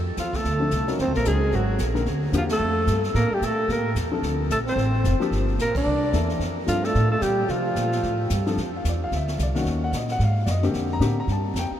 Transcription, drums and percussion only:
0.17 snare soft
0.17 hi-hat pedal soft
0.33 kick soft
0.33 snare soft
0.44 brush sweep soft
0.44 snare soft
0.71 snare soft
0.71 hi-hat pedal soft
0.87 snare soft
0.98 brush sweep soft
0.98 snare soft
1.14 snare soft
1.25 snare soft
1.25 hi-hat pedal medium
1.52 brush sweep soft
1.52 snare soft
1.78 snare medium
1.78 hi-hat pedal medium
1.95 snare soft
2.06 brush sweep soft
2.06 snare soft
2.33 snare soft
2.33 hi-hat pedal medium
2.49 snare medium
2.49 ride medium
2.60 brush sweep medium
2.87 snare medium
2.87 hi-hat pedal medium
3.04 snare soft
3.15 brush sweep medium
3.15 snare soft
3.42 snare medium
3.42 hi-hat pedal soft
3.69 brush sweep soft
3.69 snare soft
3.96 snare soft
3.96 hi-hat pedal medium
4.23 brush sweep soft
4.23 snare soft
4.50 snare medium
4.50 hi-hat pedal soft
4.67 snare soft
4.78 brush sweep soft
4.78 snare soft
5.04 snare medium
5.04 hi-hat pedal soft
5.21 snare soft
5.32 brush sweep soft
5.32 snare soft
5.59 snare medium
5.59 hi-hat pedal soft
5.75 kick medium
5.75 ride medium
5.86 brush sweep soft
6.13 snare medium
6.13 hi-hat pedal soft
6.29 snare soft
6.40 brush sweep soft
6.40 snare soft
6.67 snare medium
6.67 hi-hat pedal medium
6.84 snare soft
6.94 brush sweep soft
6.94 snare soft
7.21 snare medium
7.21 hi-hat pedal soft
7.48 brush sweep medium
7.48 snare soft
7.76 snare medium
7.76 hi-hat pedal soft
7.92 snare soft
8.03 brush sweep soft
8.03 snare soft
8.30 snare soft
8.30 hi-hat pedal medium
8.46 snare soft
8.57 brush sweep soft
8.57 snare soft
8.85 snare medium
8.85 hi-hat pedal medium
9.12 brush sweep soft
9.12 snare soft
9.28 snare soft
9.39 snare medium
9.39 hi-hat pedal medium
9.55 snare soft
9.66 brush sweep soft
9.66 snare soft
9.93 snare medium
9.93 hi-hat pedal soft
10.08 snare soft
10.20 brush sweep soft
10.20 snare soft
10.47 snare medium
10.47 hi-hat pedal soft
10.63 snare soft
10.74 brush sweep soft
10.74 snare soft
11.01 snare medium
11.01 hi-hat pedal soft
11.28 brush sweep soft
11.28 snare soft
11.55 snare medium
11.55 hi-hat pedal medium

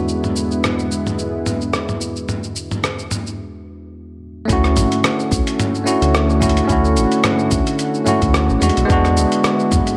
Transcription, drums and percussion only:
0.09 cabasa soft
0.24 mid tom medium
0.24 cabasa soft
0.36 cabasa medium
0.51 cabasa soft
0.64 cross-stick medium
0.64 mid tom medium
0.64 cabasa soft
0.79 cabasa soft
0.92 cabasa medium
1.07 mid tom medium
1.07 cabasa soft
1.19 cabasa soft
1.46 mid tom medium
1.46 cabasa medium
1.61 cabasa soft
1.73 cross-stick medium
1.73 cabasa soft
1.89 mid tom medium
1.89 cabasa soft
2.01 cabasa medium
2.16 cabasa soft
2.29 mid tom medium
2.29 cabasa soft
2.44 cabasa soft
2.56 cabasa medium
2.71 mid tom medium
2.71 cabasa soft
2.84 cross-stick medium
2.84 cabasa soft
2.99 cabasa soft
3.11 mid tom medium
3.11 cabasa medium
3.27 cabasa soft
4.49 kick loud
4.49 closed hi-hat medium
4.49 cabasa soft
4.64 cross-stick soft
4.64 cabasa soft
4.77 closed hi-hat soft
4.77 mid tom medium
4.77 cabasa medium
4.92 closed hi-hat soft
4.92 cabasa soft
5.04 cross-stick loud
5.04 closed hi-hat medium
5.04 cabasa soft
5.20 cabasa soft
5.32 kick loud
5.32 closed hi-hat soft
5.32 cabasa medium
5.47 closed hi-hat soft
5.47 cabasa soft
5.60 closed hi-hat medium
5.60 mid tom medium
5.60 cabasa soft
5.75 cabasa soft
5.87 cabasa medium
6.02 closed hi-hat soft
6.02 cabasa soft
6.15 cross-stick loud
6.15 cabasa soft
6.30 cabasa soft
6.41 kick medium
6.41 closed hi-hat soft
6.41 mid tom medium
6.41 cabasa medium
6.49 closed hi-hat medium
6.57 closed hi-hat soft
6.57 cabasa soft
6.69 kick loud
6.69 closed hi-hat medium
6.69 cabasa soft
6.85 cabasa soft
6.97 closed hi-hat soft
6.97 cabasa medium
7.12 closed hi-hat soft
7.12 cabasa soft
7.24 cross-stick loud
7.24 closed hi-hat medium
7.24 mid tom medium
7.24 cabasa soft
7.39 cabasa soft
7.51 kick loud
7.51 closed hi-hat soft
7.51 cabasa medium
7.67 closed hi-hat soft
7.67 cabasa soft
7.79 closed hi-hat medium
7.79 cabasa soft
7.94 cabasa soft
8.07 mid tom medium
8.07 cabasa medium
8.22 kick loud
8.22 closed hi-hat soft
8.22 cabasa soft
8.34 cross-stick loud
8.34 cabasa soft
8.50 cabasa soft
8.62 closed hi-hat soft
8.62 cabasa medium
8.69 closed hi-hat medium
8.77 closed hi-hat soft
8.77 cabasa soft
8.89 kick loud
8.89 closed hi-hat medium
8.89 mid tom medium
8.89 cabasa soft
9.05 cross-stick soft
9.05 cabasa soft
9.17 closed hi-hat soft
9.17 cabasa medium
9.32 closed hi-hat soft
9.32 cabasa soft
9.44 cross-stick loud
9.44 closed hi-hat medium
9.44 cabasa soft
9.60 cabasa soft
9.72 kick loud
9.72 closed hi-hat soft
9.72 mid tom medium
9.72 cabasa medium
9.87 closed hi-hat soft
9.87 cabasa soft

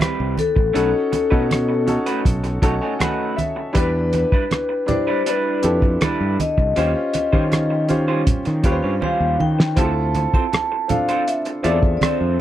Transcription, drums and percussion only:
0.00 cross-stick loud
0.00 closed hi-hat medium
0.00 high conga medium
0.38 closed hi-hat medium
0.38 high conga medium
0.56 kick medium
0.75 closed hi-hat medium
1.13 closed hi-hat medium
1.13 muted conga soft
1.32 kick medium
1.51 cross-stick medium
1.51 closed hi-hat medium
1.51 high conga medium
1.88 closed hi-hat medium
1.88 muted conga soft
2.06 closed hi-hat medium
2.25 kick medium
2.25 closed hi-hat medium
2.25 low conga medium
2.44 cross-stick soft
2.44 closed hi-hat soft
2.62 kick medium
2.62 closed hi-hat medium
3.00 cross-stick loud
3.00 closed hi-hat medium
3.00 high conga medium
3.38 closed hi-hat medium
3.38 high conga medium
3.75 kick medium
3.75 closed hi-hat medium
4.13 closed hi-hat medium
4.13 muted conga soft
4.32 kick medium
4.51 cross-stick medium
4.51 closed hi-hat medium
4.51 high conga medium
4.88 closed hi-hat medium
4.88 muted conga soft
4.88 low conga medium
5.26 closed hi-hat medium
5.63 closed hi-hat medium
5.63 muted conga soft
5.82 kick medium
6.01 cross-stick loud
6.01 closed hi-hat medium
6.01 high conga medium
6.40 closed hi-hat medium
6.40 high conga medium
6.58 kick medium
6.76 closed hi-hat medium
7.13 closed hi-hat medium
7.13 muted conga soft
7.33 kick medium
7.52 cross-stick medium
7.52 closed hi-hat medium
7.52 high conga soft
7.89 closed hi-hat medium
7.89 muted conga soft
8.27 kick medium
8.27 closed hi-hat medium
8.27 low conga medium
8.45 cross-stick soft
8.45 closed hi-hat soft
8.64 kick medium
8.64 closed hi-hat medium
9.02 high conga medium
9.40 high conga medium
9.60 snare medium
9.77 kick medium
9.77 closed hi-hat medium
10.15 closed hi-hat medium
10.15 muted conga soft
10.34 kick medium
10.53 cross-stick medium
10.53 closed hi-hat medium
10.53 high conga medium
10.89 closed hi-hat medium
10.89 muted conga soft
10.89 low conga medium
11.09 closed hi-hat soft
11.28 closed hi-hat medium
11.45 closed hi-hat soft
11.64 closed hi-hat medium
11.64 muted conga soft
11.83 kick medium
12.01 cross-stick loud
12.01 closed hi-hat medium
12.01 high conga medium

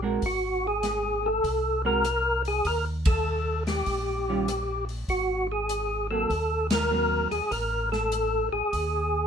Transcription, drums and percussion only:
0.22 kick soft
0.22 open hi-hat soft
0.83 snare soft
0.83 closed hi-hat soft
1.44 kick soft
1.44 open hi-hat soft
2.04 cross-stick medium
2.04 closed hi-hat medium
2.45 open hi-hat soft
2.65 kick soft
2.65 open hi-hat soft
3.05 kick medium
3.05 ride medium
3.67 snare medium
3.67 open hi-hat soft
3.86 kick soft
3.86 open hi-hat soft
4.48 cross-stick medium
4.48 closed hi-hat medium
4.89 open hi-hat soft
5.08 kick soft
5.08 open hi-hat soft
5.69 closed hi-hat medium
6.30 kick soft
6.30 open hi-hat soft
6.70 snare medium
6.70 ride medium
7.32 open hi-hat soft
7.51 kick soft
7.51 open hi-hat soft
7.93 snare soft
8.12 closed hi-hat medium
8.73 kick soft
8.73 open hi-hat soft

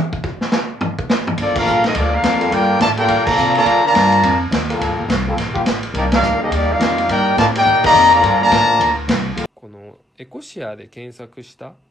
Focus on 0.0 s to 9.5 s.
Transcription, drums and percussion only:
0.13 kick medium
0.24 kick medium
0.41 snare medium
0.51 snare loud
0.51 hi-hat pedal medium
0.81 floor tom loud
0.99 kick medium
1.09 snare loud
1.09 hi-hat pedal medium
1.27 floor tom loud
1.38 ride medium
1.56 kick loud
1.56 crash medium
1.66 hi-hat pedal medium
1.84 snare medium
1.84 ride medium
1.95 ride medium
2.23 snare medium
2.23 hi-hat pedal medium
2.23 ride medium
2.41 ride medium
2.52 ride medium
2.81 snare medium
2.81 hi-hat pedal medium
2.81 ride medium
2.97 ride medium
3.08 ride medium
3.27 kick loud
3.27 crash medium
3.37 hi-hat pedal medium
3.55 ride medium
3.66 ride medium
3.95 snare medium
3.95 hi-hat pedal medium
3.95 ride medium
4.12 ride medium
4.23 ride medium
4.52 snare medium
4.52 hi-hat pedal medium
4.52 ride medium
4.70 ride medium
4.81 ride medium
5.10 snare medium
5.10 hi-hat pedal medium
5.10 ride medium
5.38 snare soft
5.38 ride medium
5.56 kick medium
5.66 snare medium
5.66 hi-hat pedal medium
5.66 ride medium
5.83 ride medium
5.94 ride medium
6.12 snare loud
6.12 ride medium
6.23 hi-hat pedal medium
6.52 ride medium
6.80 snare medium
6.80 hi-hat pedal medium
6.80 ride medium
6.98 ride medium
7.09 ride medium
7.38 snare medium
7.38 hi-hat pedal medium
7.38 ride medium
7.55 ride medium
7.84 kick loud
7.84 crash medium
7.95 hi-hat pedal medium
8.12 ride medium
8.23 ride medium
8.52 snare medium
8.52 hi-hat pedal medium
8.52 ride medium
8.81 ride medium
9.09 snare medium
9.09 hi-hat pedal medium
9.09 ride medium
9.37 ride medium

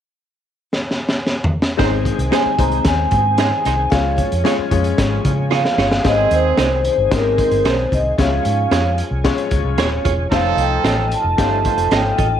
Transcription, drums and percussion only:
0.73 snare medium
0.91 snare medium
1.09 snare medium
1.27 snare medium
1.44 floor tom loud
1.62 snare medium
1.79 kick medium
1.79 snare loud
1.79 crash medium
2.05 kick medium
2.05 closed hi-hat medium
2.19 closed hi-hat soft
2.32 snare loud
2.32 closed hi-hat medium
2.59 kick medium
2.59 closed hi-hat medium
2.71 closed hi-hat soft
2.85 kick loud
2.85 snare loud
2.85 closed hi-hat loud
3.11 kick medium
3.11 closed hi-hat medium
3.38 snare loud
3.38 closed hi-hat medium
3.65 snare soft
3.65 closed hi-hat medium
3.92 kick medium
3.92 snare loud
3.92 closed hi-hat medium
4.18 kick medium
4.18 closed hi-hat medium
4.32 closed hi-hat medium
4.45 snare loud
4.45 closed hi-hat medium
4.71 kick medium
4.71 closed hi-hat medium
4.84 closed hi-hat soft
4.98 kick medium
4.98 snare loud
4.98 closed hi-hat loud
5.25 kick medium
5.25 closed hi-hat medium
5.52 snare medium
5.65 snare medium
5.78 snare medium
5.91 snare medium
6.04 kick medium
6.04 snare medium
6.04 closed hi-hat medium
6.31 closed hi-hat medium
6.58 snare medium
6.58 closed hi-hat medium
6.85 closed hi-hat medium
7.12 kick medium
7.12 snare loud
7.12 closed hi-hat loud
7.38 kick loud
7.38 closed hi-hat medium
7.51 closed hi-hat medium
7.65 snare loud
7.65 closed hi-hat medium
7.92 kick medium
7.92 closed hi-hat medium
8.18 kick loud
8.18 snare medium
8.18 closed hi-hat medium
8.45 closed hi-hat medium
8.71 snare medium
8.71 closed hi-hat medium
8.98 closed hi-hat medium
9.25 kick loud
9.25 snare loud
9.25 closed hi-hat medium
9.38 closed hi-hat soft
9.51 kick loud
9.51 closed hi-hat medium
9.78 snare loud
9.78 closed hi-hat medium
10.05 kick medium
10.05 closed hi-hat medium
10.32 kick medium
10.32 snare medium
10.32 closed hi-hat medium
10.58 closed hi-hat medium
10.85 snare loud
10.85 closed hi-hat medium
11.12 closed hi-hat medium
11.38 kick medium
11.38 snare loud
11.38 closed hi-hat loud
11.65 kick medium
11.65 closed hi-hat medium
11.78 closed hi-hat medium
11.91 snare loud
11.91 closed hi-hat medium
12.18 kick medium
12.18 closed hi-hat medium

